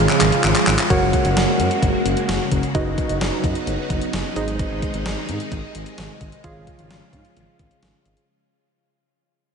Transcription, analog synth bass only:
0.21 G#1
0.44 G#1
0.67 G#1
0.90 F#1
1.02 F#1
1.25 F#1
1.36 F#1
1.59 F#2
1.82 F#1
2.05 F#1
2.29 F#1
2.52 F#1
2.75 F#1
2.86 F#1
3.09 F#1
3.21 F#1
3.44 F#2
3.67 F#1
3.90 F#1
4.13 F#1
4.36 G#1
4.71 G#1
4.94 G#1
5.06 G#1
5.29 G#2
5.52 G#1
5.75 G#1
5.98 G#1
6.21 G#1
6.44 G#1
6.56 G#1
6.79 G#1
6.91 G#1
7.13 G#2
7.36 G#1
7.59 G#1
7.83 G#1
8.06 G#1

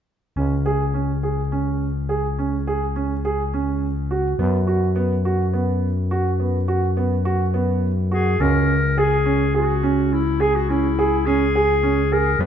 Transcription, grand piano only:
0.37 C#4
0.66 G#4
0.94 C#4
1.23 G#4
1.52 C#4
2.09 G#4
2.39 C#4
2.67 G#4
2.96 C#4
3.25 G#4
3.54 C#4
4.11 F#4
4.39 B3
4.67 F#4
4.96 B3
5.25 F#4
5.54 B3
6.11 F#4
6.40 B3
6.68 F#4
6.97 B3
7.25 F#4
7.54 B3
8.11 F#4
8.40 C#4
8.98 G#4
9.26 C#4
9.54 G#4
9.83 C#4
10.40 G#4
10.70 C#4
10.99 G#4
11.27 C#4
11.55 G#4
11.83 C#4
12.12 G#4
12.41 B3

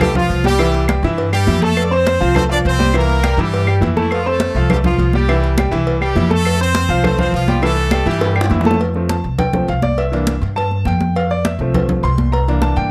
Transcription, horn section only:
0.01 G3 G4
0.17 F3 F4
0.46 G3 G4
1.32 G3 G4
1.62 A3 A4
1.84 D5
1.93 C4 C5
2.37 C4 C5
2.52 D4 D5
2.67 C4 C5
2.97 A#3 A#4
3.40 G3 G4
3.98 E3 E4
4.12 F3 F4
4.28 A3 A4
4.71 G3 G4
4.85 F3 F4
5.15 G3 G4
6.02 G3 G4
6.32 A3 A4
6.61 C4 C5
7.05 C4 C5
7.20 C4 C5
7.35 F3 F4
7.64 A3 A4
8.08 G3 G4

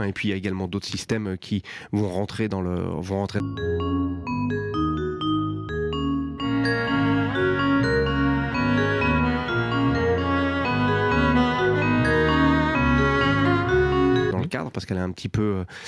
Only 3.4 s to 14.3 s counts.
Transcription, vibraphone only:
3.57 G#4
3.80 C#4
4.27 B3
4.50 G#4
4.74 D#4
4.97 F#4
5.21 D#4
5.69 G#4
5.93 C#4
6.40 C#4
6.64 A#4
6.88 C#4
7.35 F#4
7.59 C#4
7.83 A#4
8.06 C#4
8.54 B3
8.78 G#4
9.01 B3
9.48 F4
9.72 C#4
9.95 A#4
10.18 C#4
10.65 B3
10.88 G#4
11.12 B3
11.59 F#4
11.82 B3
12.05 A#4
12.29 C#4
12.75 B3
12.98 G#4
13.21 C#4
13.69 F#4
13.92 C#4
14.16 G#4

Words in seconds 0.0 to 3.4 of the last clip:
Hein. Et puis il y a également d'autres systèmes qui vont rentrer dans le vont rentrer